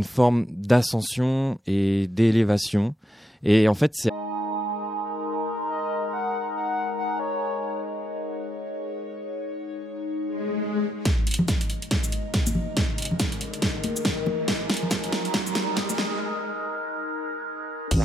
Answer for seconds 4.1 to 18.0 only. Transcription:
Already playing: G#3 D#4
4.20 A#4
5.70 D#5
6.12 F#5
6.55 F#5
6.98 F#5
7.20 C#5
7.63 C#5
10.20 swell
11.05 G#3 D#4 A#4, kick, snare, closed hi-hat, riser
11.27 closed hi-hat
11.31 closed hi-hat
11.34 closed hi-hat
11.39 low conga
11.48 kick, snare, closed hi-hat, shaker
11.61 closed hi-hat
11.70 closed hi-hat
11.82 closed hi-hat
11.91 kick, snare, closed hi-hat
12.04 shaker
12.12 closed hi-hat
12.34 kick, snare, closed hi-hat
12.46 high conga, shaker
12.55 low conga
12.77 kick, snare, closed hi-hat
12.98 closed hi-hat
13.02 closed hi-hat
13.05 closed hi-hat
13.11 low conga
13.20 kick, snare, closed hi-hat, shaker
13.32 closed hi-hat
13.41 closed hi-hat
13.54 closed hi-hat
13.62 kick, snare, closed hi-hat
13.84 closed hi-hat, high conga
13.96 shaker
14.05 kick, snare, closed hi-hat
14.26 high conga, low conga
14.48 kick, snare, closed hi-hat
14.70 snare, closed hi-hat
14.74 closed hi-hat
14.77 closed hi-hat
14.82 low conga
14.91 kick, snare, closed hi-hat, shaker
15.04 closed hi-hat
15.12 snare, closed hi-hat
15.25 closed hi-hat
15.34 kick, snare, closed hi-hat
15.47 shaker
15.55 snare, closed hi-hat
15.77 kick, snare, closed hi-hat
15.89 high conga, shaker
15.97 snare, low conga
17.91 G#1 G#3 D#4 A#4, kick, closed hi-hat, crash

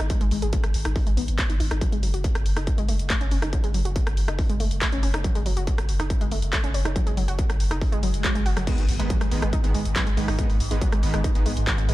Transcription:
0.10 G#3, kick, closed hi-hat
0.21 G#1 G#3, closed hi-hat
0.31 G#1 G#3, open hi-hat
0.42 G#1 G#4, closed hi-hat
0.53 kick, closed hi-hat
0.64 G#1, cross-stick, closed hi-hat
0.74 G#1, open hi-hat
0.85 G#1 D#4, cross-stick, closed hi-hat
0.96 kick, open hi-hat
1.07 G#1 G#3, closed hi-hat
1.17 G#1 B3, open hi-hat
1.28 G#1, closed hi-hat
1.39 B3, kick, clap, closed hi-hat
1.49 G#1 D#4, closed hi-hat
1.60 G#1 D#4, open hi-hat
1.71 G#1 D#4, cross-stick, closed hi-hat
1.81 F#3, kick, closed hi-hat
1.92 F#1 G#3, closed hi-hat
2.03 F#1 F#3, open hi-hat
2.14 F#1 F#4, closed hi-hat
2.24 kick, closed hi-hat
2.35 F#1, cross-stick, closed hi-hat
2.46 F#1, open hi-hat
2.57 F#1 D#4, cross-stick, closed hi-hat
2.67 kick, closed hi-hat
2.78 F#1 G#3, closed hi-hat
2.89 F#1 A3, open hi-hat
2.99 F#1, closed hi-hat
3.10 A3, kick, clap, closed hi-hat
3.21 F#1 C#4, closed hi-hat
3.31 F#1 C#4, open hi-hat
3.42 F#1 D#4, cross-stick, closed hi-hat
3.53 F#3, kick, closed hi-hat
3.64 F#1 G#3, closed hi-hat
3.74 F#1 F#3, open hi-hat
3.85 F#1 F#4, closed hi-hat
3.96 kick, closed hi-hat
4.07 F#1, cross-stick, closed hi-hat
4.17 F#1, open hi-hat
4.28 F#1 D#4, cross-stick, closed hi-hat
4.39 kick, open hi-hat
4.50 F#1 G#3, closed hi-hat
4.60 F#1 A3, open hi-hat
4.71 F#1, closed hi-hat
4.82 A3, kick, clap, closed hi-hat
4.92 F#1 C#4, closed hi-hat
5.03 F#1 C#4, open hi-hat
5.14 F#1 D#4, cross-stick, closed hi-hat
5.24 F#3, kick, closed hi-hat
5.35 F#1 G#3, closed hi-hat
5.46 F#1 F#3, open hi-hat
5.57 F#1 F#4, closed hi-hat
5.67 kick, closed hi-hat
5.78 F#1, cross-stick, closed hi-hat
5.88 F#1, open hi-hat
6.00 F#1 D#4, cross-stick, closed hi-hat
6.10 kick, closed hi-hat
6.21 F#1 G#3, closed hi-hat
6.31 F#1 A3, open hi-hat
6.42 F#1, closed hi-hat
6.53 A3, kick, clap, closed hi-hat
6.64 F#1 C#4, closed hi-hat
6.74 F#1 C#4, open hi-hat
6.85 F#1 D#4, cross-stick, closed hi-hat
6.96 F#3, kick, closed hi-hat
7.07 F#1 G#3, closed hi-hat
7.17 F#1 F#3, open hi-hat
7.28 F#1 F#4, closed hi-hat
7.39 kick, closed hi-hat
7.50 F#1, cross-stick, closed hi-hat
7.60 F#1, open hi-hat
7.71 F#1 D#4, cross-stick, closed hi-hat
7.81 kick, open hi-hat, swell
7.92 F#1 G#3, closed hi-hat
8.03 F#1 F#3, open hi-hat
8.14 F#1, closed hi-hat
8.24 F#3, kick, clap, closed hi-hat
8.35 F#1 G#3, closed hi-hat
8.46 F#1 F#4, open hi-hat
8.57 F#1 F#3, cross-stick, closed hi-hat
8.67 G#2 D#3 G#3 B3, kick, closed hi-hat, crash, impact
8.78 G#1, closed hi-hat
8.89 G#1, open hi-hat
8.99 G#1 D#3 G#3 B3, closed hi-hat
9.10 F#3, kick, closed hi-hat
9.21 G#1 G#3, cross-stick, closed hi-hat
9.31 G#1 D#3 G#3 B3, open hi-hat
9.42 G#1 G#3, cross-stick, closed hi-hat
9.53 D#4, kick, closed hi-hat
9.64 G#1 D#3 G#3 B3, closed hi-hat
9.74 G#1 G#3, open hi-hat
9.85 G#1, closed hi-hat
9.96 D#3 F#3 G#3 B3, kick, clap, closed hi-hat
10.07 G#1 G#3, closed hi-hat
10.17 G#1 D#3 G#3 B3, open hi-hat
10.28 G#1 D#4, cross-stick, open hi-hat
10.39 D#3 G#3 B3, kick, closed hi-hat
10.49 G#1, open hi-hat
10.60 G#1, open hi-hat
10.71 G#1 D#3 G#3 B3, closed hi-hat
10.81 F#3, kick, closed hi-hat
10.92 G#1 G#3, cross-stick, closed hi-hat
11.03 G#1 D#3 G#3 B3, open hi-hat
11.14 G#1 G#3, cross-stick, closed hi-hat
11.24 D#4, kick, closed hi-hat
11.35 G#1 D#3 G#3 B3, closed hi-hat
11.46 G#1 G#3, open hi-hat
11.56 G#1, closed hi-hat
11.67 D#3 F#3 G#3 B3, kick, clap, closed hi-hat
11.78 G#1 G#3, closed hi-hat
11.89 G#1 D#3 G#3 B3, open hi-hat

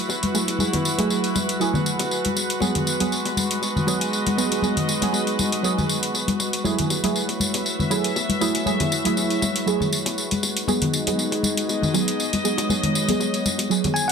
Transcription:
Already playing: A3 E4 F#4 G#4 B4 C#5
0.09 tambourine, high bongo
0.23 closed hi-hat, tambourine, high conga
0.34 F#3 A3 E4 G#4, tambourine
0.48 closed hi-hat, tambourine, high bongo
0.58 F#3 A3 E4 G#4 D#5, tambourine, high conga
0.73 closed hi-hat, tambourine, high bongo, low conga
0.85 tambourine
0.98 F#3 A3 E4 G#4, closed hi-hat, tambourine, high conga
1.09 tambourine, high bongo
1.24 closed hi-hat, tambourine
1.35 tambourine, high bongo, high conga
1.49 closed hi-hat, tambourine
1.59 F#3 A3 E4 G#4, tambourine
1.74 tambourine, high bongo, high conga, low conga
1.86 tambourine
1.99 closed hi-hat, tambourine, high bongo
2.11 tambourine
2.25 closed hi-hat, tambourine, high conga
2.36 G#3 B3 D#4, tambourine, high bongo
2.50 closed hi-hat, tambourine
2.60 F#3 B3 G#4, tambourine, high bongo, high conga
2.75 closed hi-hat, tambourine, low conga
2.87 tambourine
3.00 F#3 B3 G#4, closed hi-hat, tambourine, high bongo, high conga
3.12 tambourine
3.25 closed hi-hat, tambourine, high bongo
3.37 tambourine, high conga
3.51 closed hi-hat, tambourine
3.56 D#5
3.62 tambourine, high bongo
3.76 tambourine, high conga, low conga
3.87 F#3 B3 G#4, tambourine, high bongo
4.01 closed hi-hat, tambourine
4.13 tambourine
4.26 closed hi-hat, tambourine, high bongo, high conga
4.37 F#3 B3 G#4, tambourine
4.52 closed hi-hat, tambourine, high bongo
4.62 F#3 B3 G#4, tambourine, high conga
4.77 closed hi-hat, tambourine, low conga
4.88 tambourine, high bongo
5.01 F#3 B3 G#4, closed hi-hat, tambourine, high conga
5.13 tambourine, high bongo
5.27 closed hi-hat, tambourine
5.39 tambourine, high conga
5.52 closed hi-hat, tambourine, high bongo
5.63 F#3 B3 G#4, tambourine
5.78 tambourine, high bongo, high conga, low conga
5.89 tambourine
6.03 closed hi-hat, tambourine
6.14 tambourine, high bongo
6.28 closed hi-hat, tambourine, high conga
6.40 tambourine, high bongo
6.53 closed hi-hat, tambourine
6.64 F#3 A3 E4 G#4 C#5, tambourine, high bongo, high conga
6.79 closed hi-hat, tambourine, low conga
6.90 tambourine, high bongo
7.03 F#3 A3 E4 G#4, closed hi-hat, tambourine, high conga
7.16 tambourine
7.29 closed hi-hat, tambourine, high bongo
7.40 tambourine, high conga
7.47 E5
7.54 closed hi-hat, tambourine, high bongo
7.66 tambourine
7.79 tambourine, high conga, low conga
7.90 F#3 A3 E4 G#4, tambourine, high bongo
8.04 closed hi-hat, tambourine
8.16 tambourine, high bongo
8.29 closed hi-hat, tambourine, high conga
8.40 F#3 A3 E4 G#4, tambourine
8.55 closed hi-hat, tambourine, high bongo
8.66 F#3 A3 E4 G#4, tambourine, high conga
8.80 closed hi-hat, tambourine, high bongo, low conga
8.92 tambourine
9.04 F#3 A3 E4 G#4, closed hi-hat, tambourine, high conga
9.17 tambourine, high bongo
9.30 closed hi-hat, tambourine
9.42 tambourine, high bongo, high conga
9.56 closed hi-hat, tambourine
9.66 F#3 A3 E4 G#4, tambourine
9.80 tambourine, high bongo, high conga, low conga
9.93 tambourine
10.06 closed hi-hat, tambourine, high bongo
10.18 tambourine
10.31 closed hi-hat, tambourine, high conga
10.42 G#3 B3 D#4 G#4 D#5, tambourine, high bongo
10.57 closed hi-hat, tambourine
10.67 F#3 B3 G#4, tambourine, high bongo, high conga
10.82 closed hi-hat, tambourine, low conga
10.94 tambourine
11.07 F#3 B3 G#4, closed hi-hat, tambourine, high bongo, high conga
11.19 tambourine
11.32 closed hi-hat, tambourine, high bongo
11.43 tambourine, high conga
11.57 closed hi-hat, tambourine
11.69 D#5, tambourine, high bongo
11.82 tambourine, high conga, low conga
11.93 F#3 B3 G#4, tambourine, high bongo
12.08 closed hi-hat, tambourine
12.20 tambourine
12.33 closed hi-hat, tambourine, high bongo, high conga
12.44 F#3 B3 G#4 C#5, tambourine
12.58 closed hi-hat, tambourine, high bongo
12.69 F#3 B3 G#4, tambourine, high conga
12.83 closed hi-hat, tambourine, low conga
12.95 tambourine, high bongo
13.08 F#3 B3 G#4, closed hi-hat, tambourine, high conga
13.20 tambourine, high bongo
13.34 closed hi-hat, tambourine
13.45 tambourine, high conga
13.58 closed hi-hat, tambourine, high bongo
13.69 F#3 B3 G#4, tambourine
13.84 closed hi-hat, tambourine, high bongo, high conga, low conga
13.94 G#5, tambourine
14.08 F#5

